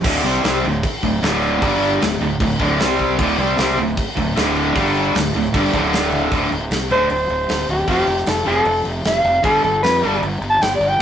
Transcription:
0.04 D1 D2 A2 D3, kick, crash
0.24 C2 C3 G3 C4, crash
0.43 C2 C3 G3 C4, snare, crash
0.64 D1 D2 A2, crash
0.83 kick, crash
1.03 D1 D2 A2, kick, crash
1.23 D1 D2 A2 D3, snare, crash
1.43 crash
1.62 G1 G2 D3 G3, kick, crash
1.82 crash
2.01 D1 D2 A2, snare, crash
2.21 D1 D2 A2, crash
2.40 D1 D2 A2, kick, crash
2.59 D1 D2 A2 D3, kick, crash
2.79 C2 C3 G3 C4, snare, crash
2.99 kick, crash
3.18 D1 D2 A2 D3, kick, crash
3.38 C2 C3 G3 C4, crash
3.58 C2 C3 G3 C4, snare, crash
3.77 D1 D2 A2, crash
3.97 kick, crash
4.16 D1 D2 A2, kick, crash
4.35 D1 D2 A2 D3, snare, crash
4.56 crash
4.75 G1 G2 D3 G3, kick, crash
4.95 crash
5.15 D1 D2 A2, snare, crash
5.35 D1 D2 A2, crash
5.54 G1 G2 D3 G3, kick, crash
5.73 D1 D2 A2 D3, kick, crash
5.93 snare, crash
6.13 high tom
6.32 D1 D2 A2 D3, kick, crash
6.52 D1, crash
6.71 C2, snare, crash
6.90 D1 D2 A2 D3 C5, crash
7.10 D1 C5, crash
7.29 D1, crash
7.49 D1, snare, crash
7.69 D1 G4, crash
7.87 F1 F2 C3 F3 G4, kick, crash
8.07 F1, crash
8.18 snare
8.26 F1 A4, snare, crash
8.46 F1 F2 C3 F3 A4, crash
8.65 F1, crash
8.85 F1, crash
9.04 F1 F5, snare, crash
9.24 F1, crash
9.43 G1 G2 D3 G3 A4, kick, crash
9.64 G1 A4, crash
9.83 F2 B4, snare, crash
10.02 G1 G2 D3 G3, crash
10.22 G1, crash
10.41 G1, crash
10.50 A5
10.61 G1 G5, snare, crash
10.75 D5
10.80 G1, crash
10.88 G5

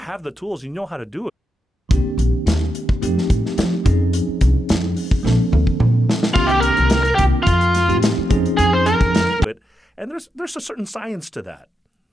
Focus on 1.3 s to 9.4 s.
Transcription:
1.89 C2 D#3 A#3 C4 D4, kick, closed hi-hat
1.93 G4
2.05 muted upright bass stroke
2.18 A#1, closed hi-hat
2.46 D#2, snare, closed hi-hat
2.75 closed hi-hat
2.89 kick
3.02 F2 F3 A3 C4 D#4 G4, closed hi-hat
3.18 snare
3.30 A2, kick, closed hi-hat
3.46 snare
3.58 F3, snare, closed hi-hat
3.84 F2 F3 C4 C#4 D#4 G#4, kick, closed hi-hat
4.13 closed hi-hat
4.28 muted upright bass stroke
4.41 C2, kick, closed hi-hat
4.69 F2, snare, closed hi-hat
4.97 open hi-hat
5.11 kick
5.23 A#1 F3 A#3 C4 D4 A4, snare
5.52 D2, mid tom
5.67 kick
5.80 A#2, mid tom
6.09 snare
6.23 snare
6.34 C2 D#3 A#3 C4 D4 F4 G4, kick, crash
6.47 G4, closed hi-hat
6.60 A#4, closed hi-hat
6.77 C2, closed hi-hat
6.90 snare, closed hi-hat
7.03 A#4, closed hi-hat
7.15 D#3 A#3 C4 D4 G4, kick, closed hi-hat
7.19 C2 F4
7.43 F2 F4, closed hi-hat
7.47 kick
7.61 closed hi-hat
7.75 snare, closed hi-hat
7.87 A2 F3 A3 C4 D#4 G4, closed hi-hat
8.03 snare, closed hi-hat
8.17 muted upright bass stroke
8.29 F2 F3 C4 C#4 D#4 G#4, kick, closed hi-hat
8.46 closed hi-hat
8.57 F2 G#4, closed hi-hat
8.73 C5
8.86 A#4, closed hi-hat
9.01 F2, kick, closed hi-hat
9.15 snare, closed hi-hat
9.40 F3 C4 C#4 D#4 F4

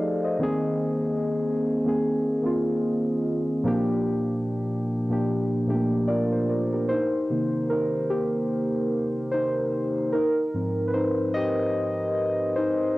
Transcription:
Already playing: F3 A3 D#4 G#4 A4 C5 D5 D#5 F5
0.24 C5 D#5
0.39 D#3 A#3 C4
0.43 G#4
1.84 D#3 A#3 C4 G#4
2.42 D#3 A#3 C4
2.46 F4
3.63 A#2 F3 A#3 D4 G4
5.09 A#2 F3 A#3 D4 G4
5.66 A#2 F3 A3 D4 G4
5.75 A#3
6.08 F4 G4 A#4 D5
6.32 C5
6.49 A#4 D5
6.73 G4 A#4
6.89 D#4 C5
7.30 C3 D#3 A#3
7.70 D#4 A#4
8.10 A#3 G4
9.32 D#4 C5
10.12 D#4 A#4
10.54 G#2 F3 C4
10.88 B4
10.94 D#4 C5
11.34 G4 D#5
12.56 D#4 C5

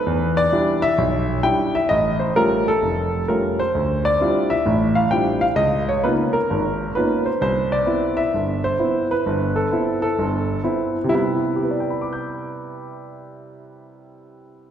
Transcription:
Already playing: B4
0.06 E2
0.37 D5
0.52 G3 D4 E4
0.82 E5
0.98 B1
1.43 G3 D4 E4 G5
1.75 E5
1.89 A1 D#5
2.20 C5
2.36 G3 A3 C#4 F4 A#4
2.68 A4
2.82 F1
3.28 G3 A3 C#4 F4 A#4
3.60 C5
3.75 D2
4.05 D5
4.20 G3 C4 D4 E4 F4
4.50 E5
4.66 A1 A2
4.95 F5
5.11 G3 C4 D4 E4 F4 G5
5.41 F5
5.56 C#2 D#5
5.89 C#5
6.04 A#3 B3 C#4 D#4 F4 B4
6.33 A#4
6.50 G#1
6.95 A#3 B3 C#4 D#4 F4 B4
7.26 C5
7.41 C2 C5
7.72 D5
7.86 B3 C4 E4
8.17 E5
8.34 G1
8.64 C5
8.79 B3 C4 E4
9.11 B4
9.26 G1
9.56 A4
9.72 B3 C4 E4
10.02 A4
10.19 G1
10.64 B3 C4 E4
11.04 C3
11.08 G3 B3 E4
11.15 E4
11.56 G4
11.63 B4
11.71 D5
11.80 G5
11.90 B5
12.01 D6
12.13 G6

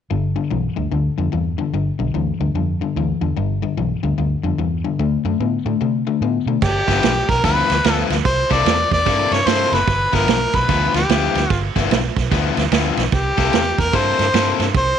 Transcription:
0.11 G1 G2 D3
0.36 G2 D3
0.51 B1 G2 E3
0.76 D2 G2 D3
0.92 D2 G2 D3
1.18 F2 G2 D3
1.32 E2 G2 E3
1.58 G2 D3
1.73 G1 G2 D3
1.99 B1 G2 D3
2.14 D2 G2 E3
2.40 D2 G2 D3
2.54 F2 G2 D3
2.81 G2 D3
2.96 D2 G2 E3
3.21 E2 G2 D3
3.37 G1 G2 D3
3.62 G2 D3
3.77 B1 G2 E3
4.03 D2 G2 D3
4.18 D2 G2 D3
4.43 F2 G2 D3
4.58 E2 G2 E3
4.84 G2 D3
4.99 D2 D3 A3
5.24 F#2 D3 A3
5.40 A2 D3 B3
5.65 A2 D3 A3
5.81 C3 D3 A3
6.07 D3 A3
6.21 A2 D3 B3
6.46 B2 D3 A3
6.62 G1 G4, kick, snare, crash
6.88 G1 G2 F3 B3 E4, kick, snare, ride
7.03 B1, snare, ride
7.29 B1 A#4, kick, snare, ride
7.43 D2 G2 F3 B3 E4 B4, kick, snare, ride
7.70 D2, snare, ride
7.84 D2 G2 F3 B3 E4, snare, ride
7.92 A4
8.10 D2, snare, ride
8.25 C2 C5, kick, snare, ride
8.50 C2 C3 A#3 E4 A4 D5, kick, snare, ride
8.65 E2, snare, ride
8.91 E2 D5, kick, snare, ride
9.06 G2 C3 A#3 E4 A4, kick, snare, ride
9.31 G2 C#5, snare, ride
9.46 G2 C3 A#3 E4 A4 C5, snare, ride
9.72 F#1 B4, snare, ride
9.87 G1, kick, snare, ride
10.13 G1 G2 F3 B3 E4 A#4, kick, snare, ride
10.27 B1, snare, ride
10.54 B1 B4, kick, snare, ride
10.68 D2 G2 F3 B3 E4, kick, snare, ride
10.94 D2 G4, snare, ride
11.09 D2 G2 F3 B3 E4, snare, ride
11.35 D2, snare, ride
11.50 G1 F4, kick, snare, ride
11.76 G1 G2 F3 B3 E4, kick, snare, ride
11.91 B1, snare, ride
12.16 B1, kick, snare, ride
12.31 D2 G2 F3 B3 E4, kick, snare, ride
12.57 D2, snare, ride
12.71 D2 G2 F3 B3 E4, snare, ride
12.97 B1, snare, ride
13.12 C2 G4, kick, snare, ride
13.37 C2 C3 A#3 E4 A4, kick, snare, ride
13.53 E2, snare, ride
13.78 E2 A#4, kick, snare, ride
13.93 G2 C3 A#3 E4 A4 C5, kick, snare, ride
14.19 G2, snare, ride
14.33 G2 C3 A#3 E4 A4, snare, ride
14.59 G2, snare, ride
14.74 C2 C5, kick, snare, ride

